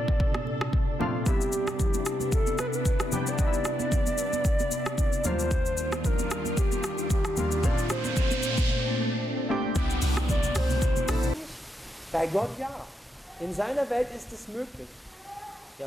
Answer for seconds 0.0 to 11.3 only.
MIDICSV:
0, 0, Header, 1, 8, 480
1, 0, Start_track
1, 0, Key_signature, 0, "major"
1, 0, Tempo, 530973
1, 1142, Time_signature, 4, 2, 24, 8
1, 10249, End_track
2, 0, Start_track
2, 0, Title_t, "Soft synth lead"
2, 0, Program_c, 0, 80
2, 0, Note_on_c, 0, 74, 109
2, 904, Note_off_c, 0, 74, 0
2, 1149, Note_on_c, 0, 67, 102
2, 2069, Note_off_c, 0, 67, 0
2, 2111, Note_on_c, 0, 69, 99
2, 2330, Note_off_c, 0, 69, 0
2, 2350, Note_on_c, 0, 71, 104
2, 2414, Note_on_c, 0, 69, 88
2, 2427, Note_off_c, 0, 71, 0
2, 2485, Note_on_c, 0, 71, 106
2, 2498, Note_off_c, 0, 69, 0
2, 2963, Note_on_c, 0, 74, 116
2, 2977, Note_off_c, 0, 71, 0
2, 4752, Note_on_c, 0, 72, 119
2, 4766, Note_off_c, 0, 74, 0
2, 5475, Note_on_c, 0, 70, 100
2, 5488, Note_off_c, 0, 72, 0
2, 5948, Note_off_c, 0, 70, 0
2, 5954, Note_on_c, 0, 67, 97
2, 6395, Note_off_c, 0, 67, 0
2, 6432, Note_on_c, 0, 67, 94
2, 6911, Note_on_c, 0, 74, 107
2, 6924, Note_off_c, 0, 67, 0
2, 7146, Note_off_c, 0, 74, 0
2, 7152, Note_on_c, 0, 72, 100
2, 8551, Note_off_c, 0, 72, 0
2, 9310, Note_on_c, 0, 74, 106
2, 9551, Note_on_c, 0, 72, 102
2, 9565, Note_off_c, 0, 74, 0
2, 10249, Note_off_c, 0, 72, 0
2, 10249, End_track
3, 0, Start_track
3, 0, Title_t, "Synth keys"
3, 0, Program_c, 1, 88
3, 0, Control_c, 1, 64, 127
3, 0, Note_on_c, 1, 46, 71
3, 0, Note_on_c, 1, 57, 64
3, 0, Note_on_c, 1, 60, 68
3, 0, Note_on_c, 1, 62, 68
3, 0, Note_on_c, 1, 65, 81
3, 897, Note_off_c, 1, 46, 0
3, 897, Note_on_c, 1, 46, 86
3, 900, Note_off_c, 1, 57, 0
3, 900, Note_on_c, 1, 57, 81
3, 906, Note_off_c, 1, 60, 0
3, 906, Note_on_c, 1, 60, 81
3, 911, Note_off_c, 1, 62, 0
3, 911, Note_on_c, 1, 62, 80
3, 917, Note_off_c, 1, 65, 0
3, 917, Note_on_c, 1, 65, 96
3, 1096, Note_off_c, 1, 46, 0
3, 1098, Note_off_c, 1, 57, 0
3, 1101, Note_off_c, 1, 60, 0
3, 1103, Note_off_c, 1, 62, 0
3, 1106, Note_off_c, 1, 65, 0
3, 1137, Note_on_c, 1, 48, 70
3, 1142, Note_on_c, 1, 55, 64
3, 1147, Note_on_c, 1, 59, 66
3, 1153, Note_on_c, 1, 62, 64
3, 1155, Control_c, 1, 64, 0
3, 1157, Note_on_c, 1, 64, 79
3, 1325, Control_c, 1, 64, 127
3, 1912, Note_off_c, 1, 48, 0
3, 1914, Note_off_c, 1, 55, 0
3, 1917, Note_off_c, 1, 59, 0
3, 1920, Note_off_c, 1, 62, 0
3, 1922, Note_off_c, 1, 64, 0
3, 2818, Note_on_c, 1, 48, 75
3, 2823, Note_on_c, 1, 55, 68
3, 2828, Note_on_c, 1, 59, 71
3, 2833, Note_on_c, 1, 62, 70
3, 2839, Note_on_c, 1, 67, 82
3, 3017, Note_off_c, 1, 48, 0
3, 3019, Note_off_c, 1, 55, 0
3, 3022, Note_off_c, 1, 59, 0
3, 3024, Note_off_c, 1, 62, 0
3, 3027, Note_off_c, 1, 67, 0
3, 3058, Note_on_c, 1, 48, 74
3, 3064, Note_on_c, 1, 55, 65
3, 3068, Note_on_c, 1, 59, 66
3, 3073, Note_on_c, 1, 62, 65
3, 3078, Note_on_c, 1, 63, 65
3, 3133, Note_off_c, 1, 63, 0
3, 3136, Note_on_c, 1, 64, 79
3, 3833, Note_off_c, 1, 48, 0
3, 3836, Note_off_c, 1, 55, 0
3, 3838, Note_off_c, 1, 59, 0
3, 3840, Note_off_c, 1, 62, 0
3, 3872, Note_off_c, 1, 64, 0
3, 4739, Note_on_c, 1, 39, 82
3, 4744, Note_on_c, 1, 54, 58
3, 4749, Note_on_c, 1, 58, 69
3, 4753, Control_c, 1, 64, 0
3, 4753, Note_on_c, 1, 62, 72
3, 4758, Note_on_c, 1, 65, 88
3, 4802, Note_on_c, 1, 55, 69
3, 4806, Note_off_c, 1, 54, 0
3, 4908, Control_c, 1, 64, 127
3, 5513, Note_off_c, 1, 39, 0
3, 5518, Note_off_c, 1, 58, 0
3, 5520, Note_off_c, 1, 62, 0
3, 5523, Note_off_c, 1, 65, 0
3, 5545, Note_off_c, 1, 55, 0
3, 6660, Note_on_c, 1, 39, 74
3, 6664, Note_on_c, 1, 55, 68
3, 6669, Note_on_c, 1, 58, 67
3, 6675, Note_on_c, 1, 62, 69
3, 6680, Note_on_c, 1, 65, 84
3, 6858, Note_off_c, 1, 39, 0
3, 6860, Note_off_c, 1, 55, 0
3, 6862, Note_off_c, 1, 58, 0
3, 6865, Note_off_c, 1, 62, 0
3, 6868, Note_off_c, 1, 65, 0
3, 6898, Note_on_c, 1, 46, 75
3, 6904, Note_on_c, 1, 57, 65
3, 6909, Note_on_c, 1, 60, 67
3, 6914, Note_on_c, 1, 61, 53
3, 6915, Control_c, 1, 64, 0
3, 6918, Note_on_c, 1, 65, 83
3, 6971, Note_off_c, 1, 61, 0
3, 6972, Note_on_c, 1, 62, 68
3, 7051, Control_c, 1, 64, 127
3, 7673, Note_off_c, 1, 46, 0
3, 7676, Note_off_c, 1, 57, 0
3, 7678, Note_off_c, 1, 60, 0
3, 7683, Note_off_c, 1, 65, 0
3, 7710, Note_off_c, 1, 62, 0
3, 8578, Note_on_c, 1, 46, 86
3, 8583, Note_on_c, 1, 57, 77
3, 8588, Note_on_c, 1, 60, 78
3, 8594, Note_on_c, 1, 62, 79
3, 8598, Note_on_c, 1, 67, 96
3, 8777, Note_off_c, 1, 46, 0
3, 8779, Note_off_c, 1, 57, 0
3, 8782, Note_off_c, 1, 60, 0
3, 8784, Note_off_c, 1, 62, 0
3, 8787, Note_off_c, 1, 67, 0
3, 8817, Note_on_c, 1, 59, 92
3, 8824, Note_on_c, 1, 62, 79
3, 8830, Note_on_c, 1, 64, 78
3, 8835, Control_c, 1, 64, 0
3, 8837, Note_on_c, 1, 67, 96
3, 8984, Control_c, 1, 64, 127
3, 9592, Note_off_c, 1, 59, 0
3, 9596, Note_off_c, 1, 62, 0
3, 9599, Note_off_c, 1, 64, 0
3, 9602, Note_off_c, 1, 67, 0
3, 10019, Note_on_c, 1, 59, 76
3, 10026, Note_on_c, 1, 62, 70
3, 10033, Note_on_c, 1, 64, 69
3, 10040, Note_on_c, 1, 69, 82
3, 10249, Note_off_c, 1, 59, 0
3, 10249, Note_off_c, 1, 62, 0
3, 10249, Note_off_c, 1, 64, 0
3, 10249, Note_off_c, 1, 69, 0
3, 10249, End_track
4, 0, Start_track
4, 0, Title_t, "String machine"
4, 0, Program_c, 2, 50
4, 0, Note_on_c, 2, 46, 74
4, 0, Note_on_c, 2, 48, 81
4, 0, Note_on_c, 2, 62, 76
4, 0, Note_on_c, 2, 69, 89
4, 1122, Note_off_c, 2, 46, 0
4, 1122, Note_off_c, 2, 69, 0
4, 1139, Note_on_c, 2, 64, 85
4, 1141, Note_on_c, 2, 59, 71
4, 4704, Note_off_c, 2, 64, 0
4, 4705, Note_off_c, 2, 48, 0
4, 4705, Note_off_c, 2, 59, 0
4, 4706, Note_off_c, 2, 62, 0
4, 4739, Note_on_c, 2, 55, 78
4, 4739, Note_on_c, 2, 62, 77
4, 4741, Note_on_c, 2, 51, 79
4, 4741, Note_on_c, 2, 65, 86
4, 6879, Note_off_c, 2, 55, 0
4, 6879, Note_off_c, 2, 62, 0
4, 6880, Note_off_c, 2, 51, 0
4, 6880, Note_off_c, 2, 65, 0
4, 6902, Note_on_c, 2, 62, 87
4, 6903, Note_on_c, 2, 46, 80
4, 6904, Note_on_c, 2, 57, 72
4, 6904, Note_on_c, 2, 60, 68
4, 8803, Note_off_c, 2, 46, 0
4, 8803, Note_off_c, 2, 62, 0
4, 8804, Note_off_c, 2, 57, 0
4, 8804, Note_off_c, 2, 60, 0
4, 8822, Note_on_c, 2, 48, 83
4, 8823, Note_on_c, 2, 47, 77
4, 8823, Note_on_c, 2, 64, 88
4, 8824, Note_on_c, 2, 62, 76
4, 10249, Note_off_c, 2, 47, 0
4, 10249, Note_off_c, 2, 48, 0
4, 10249, Note_off_c, 2, 62, 0
4, 10249, Note_off_c, 2, 64, 0
4, 10249, End_track
5, 0, Start_track
5, 0, Title_t, "Log drum bass"
5, 0, Program_c, 3, 39
5, 8821, Note_on_c, 3, 36, 117
5, 9046, Note_off_c, 3, 36, 0
5, 9061, Note_on_c, 3, 36, 103
5, 9511, Note_off_c, 3, 36, 0
5, 9542, Note_on_c, 3, 36, 99
5, 9890, Note_off_c, 3, 36, 0
5, 10023, Note_on_c, 3, 33, 88
5, 10249, Note_off_c, 3, 33, 0
5, 10249, End_track
6, 0, Start_track
6, 0, Title_t, "Downlifter"
6, 0, Program_c, 4, 103
6, 8821, Note_on_c, 4, 60, 82
6, 10249, Note_off_c, 4, 60, 0
6, 10249, End_track
7, 0, Start_track
7, 0, Title_t, "Riser"
7, 0, Program_c, 5, 103
7, 4981, Note_on_c, 5, 60, 81
7, 7861, Note_off_c, 5, 60, 0
7, 10249, End_track
8, 0, Start_track
8, 0, Title_t, "Drums"
8, 74, Note_on_c, 9, 63, 70
8, 75, Note_on_c, 9, 36, 104
8, 164, Note_off_c, 9, 63, 0
8, 165, Note_off_c, 9, 36, 0
8, 180, Note_on_c, 9, 36, 113
8, 270, Note_off_c, 9, 36, 0
8, 312, Note_on_c, 9, 37, 92
8, 318, Note_on_c, 9, 63, 77
8, 402, Note_off_c, 9, 37, 0
8, 408, Note_off_c, 9, 63, 0
8, 423, Note_on_c, 9, 63, 62
8, 513, Note_off_c, 9, 63, 0
8, 553, Note_on_c, 9, 37, 101
8, 644, Note_off_c, 9, 37, 0
8, 661, Note_on_c, 9, 36, 89
8, 751, Note_off_c, 9, 36, 0
8, 910, Note_on_c, 9, 63, 67
8, 910, Note_on_c, 9, 64, 68
8, 1000, Note_off_c, 9, 63, 0
8, 1000, Note_off_c, 9, 64, 0
8, 1141, Note_on_c, 9, 82, 76
8, 1142, Note_on_c, 9, 36, 111
8, 1232, Note_off_c, 9, 36, 0
8, 1232, Note_off_c, 9, 82, 0
8, 1274, Note_on_c, 9, 82, 54
8, 1365, Note_off_c, 9, 82, 0
8, 1378, Note_on_c, 9, 82, 86
8, 1468, Note_off_c, 9, 82, 0
8, 1512, Note_on_c, 9, 63, 69
8, 1513, Note_on_c, 9, 82, 49
8, 1515, Note_on_c, 9, 37, 94
8, 1602, Note_off_c, 9, 63, 0
8, 1603, Note_off_c, 9, 82, 0
8, 1605, Note_off_c, 9, 37, 0
8, 1623, Note_on_c, 9, 36, 84
8, 1623, Note_on_c, 9, 82, 74
8, 1629, Note_on_c, 9, 64, 63
8, 1713, Note_off_c, 9, 36, 0
8, 1713, Note_off_c, 9, 82, 0
8, 1720, Note_off_c, 9, 64, 0
8, 1753, Note_on_c, 9, 82, 65
8, 1756, Note_on_c, 9, 63, 74
8, 1843, Note_off_c, 9, 82, 0
8, 1846, Note_off_c, 9, 63, 0
8, 1861, Note_on_c, 9, 82, 92
8, 1865, Note_on_c, 9, 37, 92
8, 1951, Note_off_c, 9, 82, 0
8, 1956, Note_off_c, 9, 37, 0
8, 1991, Note_on_c, 9, 63, 74
8, 1993, Note_on_c, 9, 82, 51
8, 2082, Note_off_c, 9, 63, 0
8, 2084, Note_off_c, 9, 82, 0
8, 2100, Note_on_c, 9, 36, 107
8, 2100, Note_on_c, 9, 82, 79
8, 2190, Note_off_c, 9, 36, 0
8, 2190, Note_off_c, 9, 82, 0
8, 2229, Note_on_c, 9, 82, 58
8, 2237, Note_on_c, 9, 63, 76
8, 2319, Note_off_c, 9, 82, 0
8, 2328, Note_off_c, 9, 63, 0
8, 2336, Note_on_c, 9, 82, 97
8, 2339, Note_on_c, 9, 37, 98
8, 2342, Note_on_c, 9, 63, 60
8, 2426, Note_off_c, 9, 82, 0
8, 2429, Note_off_c, 9, 37, 0
8, 2432, Note_off_c, 9, 63, 0
8, 2469, Note_on_c, 9, 82, 55
8, 2559, Note_off_c, 9, 82, 0
8, 2580, Note_on_c, 9, 36, 85
8, 2581, Note_on_c, 9, 82, 80
8, 2671, Note_off_c, 9, 36, 0
8, 2672, Note_off_c, 9, 82, 0
8, 2711, Note_on_c, 9, 37, 91
8, 2712, Note_on_c, 9, 82, 52
8, 2802, Note_off_c, 9, 37, 0
8, 2802, Note_off_c, 9, 82, 0
8, 2821, Note_on_c, 9, 82, 98
8, 2827, Note_on_c, 9, 63, 71
8, 2827, Note_on_c, 9, 64, 70
8, 2912, Note_off_c, 9, 82, 0
8, 2918, Note_off_c, 9, 63, 0
8, 2918, Note_off_c, 9, 64, 0
8, 2954, Note_on_c, 9, 82, 67
8, 3044, Note_off_c, 9, 82, 0
8, 3061, Note_on_c, 9, 36, 111
8, 3061, Note_on_c, 9, 82, 76
8, 3152, Note_off_c, 9, 36, 0
8, 3152, Note_off_c, 9, 82, 0
8, 3194, Note_on_c, 9, 82, 53
8, 3284, Note_off_c, 9, 82, 0
8, 3297, Note_on_c, 9, 82, 80
8, 3302, Note_on_c, 9, 37, 89
8, 3388, Note_off_c, 9, 82, 0
8, 3392, Note_off_c, 9, 37, 0
8, 3431, Note_on_c, 9, 63, 70
8, 3432, Note_on_c, 9, 82, 49
8, 3522, Note_off_c, 9, 63, 0
8, 3522, Note_off_c, 9, 82, 0
8, 3543, Note_on_c, 9, 36, 86
8, 3544, Note_on_c, 9, 82, 74
8, 3551, Note_on_c, 9, 64, 64
8, 3633, Note_off_c, 9, 36, 0
8, 3634, Note_off_c, 9, 82, 0
8, 3642, Note_off_c, 9, 64, 0
8, 3674, Note_on_c, 9, 82, 64
8, 3677, Note_on_c, 9, 63, 72
8, 3764, Note_off_c, 9, 82, 0
8, 3768, Note_off_c, 9, 63, 0
8, 3779, Note_on_c, 9, 82, 89
8, 3869, Note_off_c, 9, 82, 0
8, 3914, Note_on_c, 9, 63, 74
8, 3915, Note_on_c, 9, 82, 52
8, 4004, Note_off_c, 9, 63, 0
8, 4006, Note_off_c, 9, 82, 0
8, 4021, Note_on_c, 9, 36, 115
8, 4022, Note_on_c, 9, 82, 81
8, 4111, Note_off_c, 9, 36, 0
8, 4112, Note_off_c, 9, 82, 0
8, 4152, Note_on_c, 9, 82, 55
8, 4159, Note_on_c, 9, 63, 77
8, 4243, Note_off_c, 9, 82, 0
8, 4250, Note_off_c, 9, 63, 0
8, 4262, Note_on_c, 9, 63, 60
8, 4262, Note_on_c, 9, 82, 103
8, 4352, Note_off_c, 9, 82, 0
8, 4353, Note_off_c, 9, 63, 0
8, 4393, Note_on_c, 9, 82, 51
8, 4396, Note_on_c, 9, 37, 104
8, 4484, Note_off_c, 9, 82, 0
8, 4486, Note_off_c, 9, 37, 0
8, 4501, Note_on_c, 9, 36, 89
8, 4504, Note_on_c, 9, 82, 79
8, 4592, Note_off_c, 9, 36, 0
8, 4594, Note_off_c, 9, 82, 0
8, 4634, Note_on_c, 9, 82, 54
8, 4724, Note_off_c, 9, 82, 0
8, 4741, Note_on_c, 9, 82, 99
8, 4750, Note_on_c, 9, 63, 69
8, 4750, Note_on_c, 9, 64, 71
8, 4831, Note_off_c, 9, 82, 0
8, 4840, Note_off_c, 9, 63, 0
8, 4840, Note_off_c, 9, 64, 0
8, 4874, Note_on_c, 9, 82, 64
8, 4965, Note_off_c, 9, 82, 0
8, 4982, Note_on_c, 9, 36, 107
8, 4982, Note_on_c, 9, 82, 76
8, 5073, Note_off_c, 9, 36, 0
8, 5073, Note_off_c, 9, 82, 0
8, 5114, Note_on_c, 9, 82, 54
8, 5205, Note_off_c, 9, 82, 0
8, 5220, Note_on_c, 9, 82, 86
8, 5310, Note_off_c, 9, 82, 0
8, 5352, Note_on_c, 9, 63, 72
8, 5354, Note_on_c, 9, 82, 47
8, 5356, Note_on_c, 9, 37, 89
8, 5442, Note_off_c, 9, 63, 0
8, 5445, Note_off_c, 9, 82, 0
8, 5446, Note_off_c, 9, 37, 0
8, 5464, Note_on_c, 9, 36, 86
8, 5465, Note_on_c, 9, 82, 73
8, 5469, Note_on_c, 9, 64, 66
8, 5554, Note_off_c, 9, 36, 0
8, 5555, Note_off_c, 9, 82, 0
8, 5559, Note_off_c, 9, 64, 0
8, 5594, Note_on_c, 9, 82, 65
8, 5596, Note_on_c, 9, 63, 76
8, 5684, Note_off_c, 9, 82, 0
8, 5686, Note_off_c, 9, 63, 0
8, 5703, Note_on_c, 9, 82, 85
8, 5708, Note_on_c, 9, 37, 97
8, 5793, Note_off_c, 9, 82, 0
8, 5798, Note_off_c, 9, 37, 0
8, 5833, Note_on_c, 9, 63, 74
8, 5836, Note_on_c, 9, 82, 53
8, 5924, Note_off_c, 9, 63, 0
8, 5926, Note_off_c, 9, 82, 0
8, 5942, Note_on_c, 9, 36, 112
8, 5943, Note_on_c, 9, 82, 85
8, 6032, Note_off_c, 9, 36, 0
8, 6034, Note_off_c, 9, 82, 0
8, 6073, Note_on_c, 9, 82, 59
8, 6078, Note_on_c, 9, 63, 75
8, 6163, Note_off_c, 9, 82, 0
8, 6169, Note_off_c, 9, 63, 0
8, 6180, Note_on_c, 9, 82, 98
8, 6181, Note_on_c, 9, 63, 65
8, 6183, Note_on_c, 9, 37, 92
8, 6270, Note_off_c, 9, 82, 0
8, 6272, Note_off_c, 9, 63, 0
8, 6273, Note_off_c, 9, 37, 0
8, 6311, Note_on_c, 9, 82, 52
8, 6401, Note_off_c, 9, 82, 0
8, 6421, Note_on_c, 9, 36, 89
8, 6422, Note_on_c, 9, 82, 80
8, 6511, Note_off_c, 9, 36, 0
8, 6513, Note_off_c, 9, 82, 0
8, 6551, Note_on_c, 9, 37, 94
8, 6552, Note_on_c, 9, 82, 53
8, 6642, Note_off_c, 9, 37, 0
8, 6642, Note_off_c, 9, 82, 0
8, 6659, Note_on_c, 9, 82, 97
8, 6667, Note_on_c, 9, 63, 69
8, 6667, Note_on_c, 9, 64, 73
8, 6750, Note_off_c, 9, 82, 0
8, 6758, Note_off_c, 9, 63, 0
8, 6758, Note_off_c, 9, 64, 0
8, 6794, Note_on_c, 9, 82, 66
8, 6884, Note_off_c, 9, 82, 0
8, 6903, Note_on_c, 9, 36, 108
8, 6903, Note_on_c, 9, 82, 78
8, 6993, Note_off_c, 9, 36, 0
8, 6993, Note_off_c, 9, 82, 0
8, 7035, Note_on_c, 9, 82, 54
8, 7125, Note_off_c, 9, 82, 0
8, 7137, Note_on_c, 9, 82, 88
8, 7142, Note_on_c, 9, 37, 91
8, 7228, Note_off_c, 9, 82, 0
8, 7232, Note_off_c, 9, 37, 0
8, 7271, Note_on_c, 9, 63, 71
8, 7272, Note_on_c, 9, 82, 48
8, 7361, Note_off_c, 9, 63, 0
8, 7363, Note_off_c, 9, 82, 0
8, 7383, Note_on_c, 9, 36, 84
8, 7383, Note_on_c, 9, 82, 71
8, 7388, Note_on_c, 9, 64, 62
8, 7473, Note_off_c, 9, 82, 0
8, 7474, Note_off_c, 9, 36, 0
8, 7479, Note_off_c, 9, 64, 0
8, 7512, Note_on_c, 9, 82, 61
8, 7514, Note_on_c, 9, 63, 75
8, 7602, Note_off_c, 9, 82, 0
8, 7605, Note_off_c, 9, 63, 0
8, 7618, Note_on_c, 9, 82, 88
8, 7709, Note_off_c, 9, 82, 0
8, 7751, Note_on_c, 9, 63, 74
8, 7751, Note_on_c, 9, 82, 54
8, 7755, Note_on_c, 9, 36, 99
8, 7841, Note_off_c, 9, 63, 0
8, 7842, Note_off_c, 9, 82, 0
8, 7845, Note_off_c, 9, 36, 0
8, 8820, Note_on_c, 9, 82, 78
8, 8821, Note_on_c, 9, 36, 116
8, 8910, Note_off_c, 9, 82, 0
8, 8912, Note_off_c, 9, 36, 0
8, 8951, Note_on_c, 9, 82, 56
8, 9041, Note_off_c, 9, 82, 0
8, 9056, Note_on_c, 9, 46, 52
8, 9056, Note_on_c, 9, 82, 91
8, 9146, Note_off_c, 9, 46, 0
8, 9146, Note_off_c, 9, 82, 0
8, 9190, Note_on_c, 9, 63, 78
8, 9192, Note_on_c, 9, 82, 51
8, 9194, Note_on_c, 9, 37, 96
8, 9280, Note_off_c, 9, 63, 0
8, 9282, Note_off_c, 9, 82, 0
8, 9284, Note_off_c, 9, 37, 0
8, 9302, Note_on_c, 9, 36, 86
8, 9303, Note_on_c, 9, 82, 75
8, 9307, Note_on_c, 9, 64, 65
8, 9393, Note_off_c, 9, 36, 0
8, 9393, Note_off_c, 9, 82, 0
8, 9398, Note_off_c, 9, 64, 0
8, 9431, Note_on_c, 9, 82, 69
8, 9432, Note_on_c, 9, 63, 75
8, 9522, Note_off_c, 9, 82, 0
8, 9523, Note_off_c, 9, 63, 0
8, 9540, Note_on_c, 9, 46, 55
8, 9540, Note_on_c, 9, 82, 97
8, 9545, Note_on_c, 9, 37, 94
8, 9631, Note_off_c, 9, 46, 0
8, 9631, Note_off_c, 9, 82, 0
8, 9635, Note_off_c, 9, 37, 0
8, 9670, Note_on_c, 9, 63, 75
8, 9673, Note_on_c, 9, 82, 55
8, 9760, Note_off_c, 9, 63, 0
8, 9763, Note_off_c, 9, 82, 0
8, 9780, Note_on_c, 9, 36, 112
8, 9781, Note_on_c, 9, 82, 82
8, 9871, Note_off_c, 9, 36, 0
8, 9871, Note_off_c, 9, 82, 0
8, 9910, Note_on_c, 9, 82, 58
8, 9916, Note_on_c, 9, 63, 79
8, 10000, Note_off_c, 9, 82, 0
8, 10006, Note_off_c, 9, 63, 0
8, 10019, Note_on_c, 9, 63, 61
8, 10020, Note_on_c, 9, 46, 63
8, 10020, Note_on_c, 9, 82, 107
8, 10023, Note_on_c, 9, 37, 98
8, 10109, Note_off_c, 9, 63, 0
8, 10110, Note_off_c, 9, 46, 0
8, 10110, Note_off_c, 9, 82, 0
8, 10113, Note_off_c, 9, 37, 0
8, 10152, Note_on_c, 9, 82, 56
8, 10242, Note_off_c, 9, 82, 0
8, 10249, End_track
0, 0, End_of_file